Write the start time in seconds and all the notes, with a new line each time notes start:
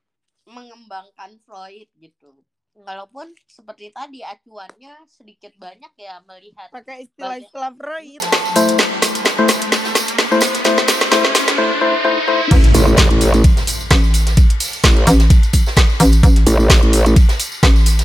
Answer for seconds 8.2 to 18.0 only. Already playing: E4 A4 C5 A5, riser
8.22 snare, closed hi-hat, tambourine
8.32 snare, closed hi-hat, ride, tambourine
8.45 tambourine
8.56 A3 E4 C5, open hi-hat, ride, tambourine
8.68 closed hi-hat, tambourine
8.78 snare, closed hi-hat, ride, tambourine
8.92 snare
9.02 snare, open hi-hat, ride, tambourine
9.15 closed hi-hat, tambourine
9.25 snare, closed hi-hat, ride, tambourine
9.38 A3 E4 C5, ride
9.48 snare, open hi-hat, ride, tambourine
9.62 closed hi-hat
9.72 snare, closed hi-hat, ride, tambourine
9.85 snare, tambourine
9.95 snare, open hi-hat, ride, tambourine
10.08 closed hi-hat, tambourine
10.18 snare, closed hi-hat, ride, tambourine
10.31 A3 E4 C5, tambourine
10.41 snare, open hi-hat, ride, tambourine
10.54 snare, closed hi-hat, tambourine
10.64 A3 E4 C5, snare, closed hi-hat, ride, tambourine
10.78 snare, tambourine
10.88 snare, open hi-hat, tambourine
11.01 snare, closed hi-hat, tambourine
11.11 A3 E4 C5, snare, closed hi-hat, ride, tambourine
11.25 snare
11.35 snare, open hi-hat, ride, tambourine
11.48 snare, closed hi-hat, tambourine
11.58 A3 E4 C5
11.81 A3 E4 C5
12.04 A3 E4 C5
12.28 A3 E4 C5
12.51 A1, kick, closed hi-hat, ride, tambourine, crash, impact
12.64 snare, closed hi-hat
12.74 A1, open hi-hat, ride, tambourine
12.87 tambourine
12.97 kick, snare, closed hi-hat, ride, tambourine
13.11 A1, closed hi-hat, ride
13.21 open hi-hat, ride, tambourine
13.34 closed hi-hat, tambourine
13.44 kick, closed hi-hat, ride, tambourine
13.57 snare, closed hi-hat, tambourine
13.67 open hi-hat, ride, tambourine
13.81 tambourine
13.91 A1, kick, snare, closed hi-hat, ride, tambourine
14.04 tambourine
14.14 open hi-hat, ride, tambourine
14.27 snare, closed hi-hat, tambourine
14.37 kick, closed hi-hat, ride, tambourine
14.50 closed hi-hat
14.60 open hi-hat, tambourine
14.73 closed hi-hat, tambourine
14.84 A1, kick, snare, closed hi-hat, tambourine
14.97 closed hi-hat
15.07 A1, open hi-hat, ride, tambourine
15.19 snare, closed hi-hat, tambourine
15.30 kick, closed hi-hat, ride, tambourine
15.43 closed hi-hat, tambourine
15.53 kick, open hi-hat, ride, tambourine
15.66 snare, tambourine
15.76 kick, snare, closed hi-hat, ride, tambourine
15.90 tambourine
16.00 A1, open hi-hat, ride, tambourine
16.12 closed hi-hat, tambourine
16.23 A1, kick, closed hi-hat, ride, tambourine
16.36 snare, closed hi-hat
16.46 A1, open hi-hat, ride, tambourine
16.60 tambourine
16.69 kick, snare, closed hi-hat, ride, tambourine
16.83 A1, closed hi-hat, ride
16.93 open hi-hat, ride, tambourine
17.06 closed hi-hat, tambourine
17.16 kick, closed hi-hat, ride, tambourine
17.29 snare, closed hi-hat, tambourine
17.39 open hi-hat, ride, tambourine
17.52 tambourine
17.63 A1, kick, snare, closed hi-hat, ride, tambourine
17.76 tambourine
17.86 open hi-hat, ride, tambourine
17.99 snare, closed hi-hat, tambourine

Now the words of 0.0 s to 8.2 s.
mengembangkan Freud gitu. Walaupun seperti tadi acuannya sedikit banyak ya melihat pakai istilah-istilah Freud.